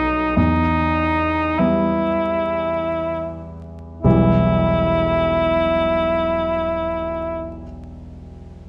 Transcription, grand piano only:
0.00 0.33 B1 soft
0.00 0.33 F#3 soft
0.00 0.33 A3 soft
0.00 0.33 B3 soft
0.37 1.55 E2 soft
1.59 4.00 E3 soft
1.59 4.00 G3 soft
1.59 4.01 B3 soft
4.04 7.62 E1 soft
4.04 7.63 B1 soft
4.04 7.63 E3 soft
4.04 7.63 G3 soft
4.04 7.64 B3 soft
4.04 7.64 E4 soft

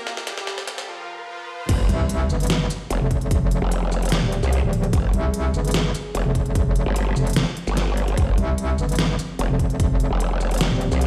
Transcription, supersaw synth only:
0.00 0.19 A#3 medium
0.00 0.19 A#4 loud
0.27 0.80 G3 medium
0.27 0.80 G4 loud
0.88 1.23 F3 medium
0.88 1.23 F4 medium
1.28 1.63 F3 medium
1.28 1.63 F4 medium

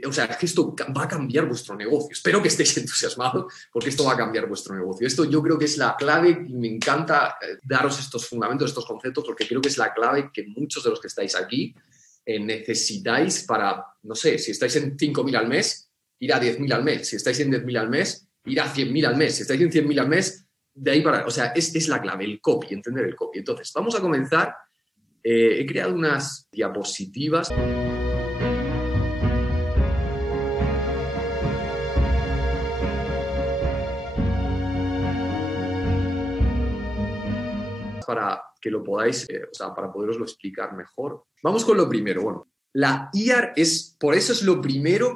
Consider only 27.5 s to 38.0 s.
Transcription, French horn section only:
27.58 28.11 F#4 medium
28.12 28.40 F4 medium
28.42 28.54 D#4 medium
28.56 28.69 C#4 medium
28.70 29.24 D#4 loud
29.23 29.61 F#4 medium
29.78 30.85 G#4 loud
30.86 31.41 A#4 loud
31.42 31.60 F4 medium
31.62 31.78 G#4 medium
31.79 31.97 G#4 medium
31.96 32.24 A#4 medium
32.25 33.06 A#4 loud
33.06 33.90 C#5 medium
34.19 35.25 C#4 loud
35.28 35.56 D#4 medium
35.57 36.40 C#4 medium
36.41 38.02 G#3 medium

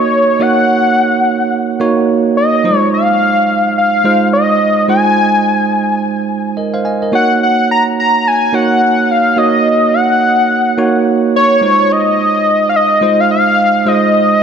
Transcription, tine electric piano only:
0.00 0.40 A#3 medium
0.00 0.40 D#4 medium
0.00 0.40 F#4 medium
0.00 0.41 C#5 medium
0.40 1.28 A#3 medium
0.40 1.28 D#4 medium
0.40 1.28 F#4 medium
0.40 1.28 C#5 medium
1.80 2.45 A#3 medium
1.80 2.46 D#4 medium
1.80 2.46 F#4 medium
1.80 2.46 C#5 loud
2.64 2.72 F#3 medium
2.64 3.52 D#4 medium
2.64 3.52 F4 medium
2.64 3.53 C5 medium
2.71 3.55 G#3 medium
4.04 4.70 G#3 medium
4.04 4.70 D#4 medium
4.04 4.70 F4 medium
4.04 4.70 C5 medium
4.88 5.76 G#3 medium
4.88 5.76 D#4 medium
4.88 5.76 F4 medium
4.88 5.77 C5 medium
6.57 6.73 A#4 medium
6.57 6.73 D#5 medium
6.74 6.84 C5 medium
6.74 6.84 F5 medium
6.85 7.01 D#5 medium
6.85 7.01 G#5 medium
7.02 7.29 A#4 medium
7.02 7.29 D#5 medium
7.12 8.00 A#3 medium
7.12 8.01 D#4 medium
7.12 8.01 F#4 medium
7.12 8.01 C#5 medium
8.53 9.18 A#3 medium
8.53 9.18 D#4 medium
8.53 9.19 F#4 medium
8.53 9.19 C#5 medium
9.36 10.25 A#3 medium
9.36 10.25 D#4 medium
9.36 10.25 F#4 medium
9.36 10.25 C#5 medium
10.78 11.43 A#3 medium
10.78 11.43 D#4 medium
10.78 11.43 F#4 medium
10.78 11.43 C#5 loud
11.61 12.49 G#3 medium
11.61 12.49 D#4 medium
11.61 12.50 F4 medium
11.61 12.50 C5 medium
13.01 13.67 G#3 medium
13.01 13.67 D#4 medium
13.01 13.67 F4 medium
13.01 13.67 C5 medium
13.86 14.42 G#3 medium
13.86 14.42 D#4 medium
13.86 14.42 F4 medium
13.86 14.42 C5 medium

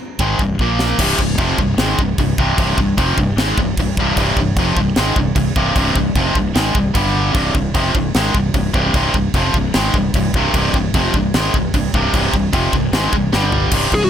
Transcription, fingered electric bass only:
0.20 0.39 G#1 loud
0.39 0.58 C1 medium
0.59 0.96 A#1 medium
0.98 1.18 C1 medium
1.19 1.38 C1 medium
1.38 1.57 F1 loud
1.58 1.77 C1 medium
1.77 1.97 G#1 loud
1.99 2.17 C1 medium
2.18 2.37 C1 medium
2.38 2.57 C1 loud
2.58 2.77 C1 loud
2.78 2.97 C1 medium
2.97 3.16 F1 loud
3.17 3.36 C1 medium
3.37 3.56 G#1 medium
3.57 3.76 C1 medium
3.77 3.96 C1 medium
3.97 4.16 C1 loud
4.16 4.35 C1 loud
4.37 4.55 C1 medium
4.56 4.75 F1 loud
4.76 4.95 C1 medium
4.97 5.15 G#1 loud
5.16 5.35 C1 medium
5.36 5.55 C1 medium
5.56 5.75 C1 loud
5.76 5.94 C1 medium
5.95 6.14 C1 medium
6.15 6.34 F1 loud
6.35 6.54 C1 medium
6.56 6.74 G#1 loud
6.75 6.94 C1 medium
6.95 7.32 G1 loud
7.35 7.54 C1 loud
7.54 7.74 C1 medium
7.75 7.94 F1 loud
7.95 8.14 C1 medium
8.15 8.34 G#1 loud
8.34 8.53 C1 medium
8.54 8.73 C1 medium
8.74 8.93 C1 loud
8.94 9.13 C1 loud
9.13 9.33 C1 medium
9.34 9.53 F1 loud
9.54 9.73 C1 medium
9.75 9.93 G#1 loud
9.94 10.13 C1 medium
10.14 10.33 C1 medium
10.33 10.53 C1 loud
10.53 10.73 C1 loud
10.74 10.93 C1 medium
10.94 11.13 F1 loud
11.13 11.33 C1 medium
11.35 11.53 G#1 loud
11.54 11.73 C1 medium
11.74 11.93 C1 medium
11.93 12.13 C1 loud
12.13 12.33 C1 medium
12.33 12.52 C1 medium
12.53 12.72 F1 loud
12.73 12.92 C1 medium
12.93 13.12 G#1 loud
13.12 13.32 C1 medium
13.34 13.71 G1 loud
13.72 13.87 C1 loud
13.92 14.07 C1 medium

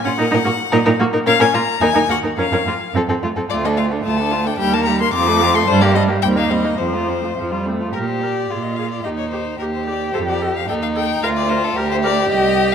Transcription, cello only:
0.06 0.11 A#2 medium
0.19 0.25 A#2 loud
0.33 0.38 A#2 medium
0.46 0.51 A#2 medium
0.73 0.78 A#2 loud
0.86 0.92 A#2 medium
1.00 1.06 A#2 medium
1.13 1.19 A#2 medium
1.26 1.32 A#2 loud
1.40 1.46 A#2 medium
1.53 1.59 A#2 medium
1.81 1.86 D#2 loud
1.95 2.01 D#2 medium
2.09 2.14 D#2 medium
2.23 2.29 D#2 medium
2.37 2.43 F2 medium
2.51 2.57 F2 medium
2.65 2.71 F2 medium
2.94 3.00 F2 medium
3.08 3.14 F2 medium
3.22 3.28 F2 medium
3.36 3.42 F2 medium
3.50 3.99 D2 medium
4.05 4.53 D2 medium
4.59 5.08 D#2 medium
5.14 5.62 F2 loud
5.68 6.16 G2 loud
6.22 6.73 D#2 medium
6.79 7.30 F2 medium
7.37 7.88 F2 medium
7.95 8.43 A#2 medium
8.50 8.98 A#2 soft
9.05 9.53 D#2 medium
9.59 10.08 D#2 medium
10.14 10.62 F2 medium
10.69 11.17 D#2 medium
11.22 11.70 D2 medium
11.75 12.24 D2 medium
12.30 12.74 C2 medium

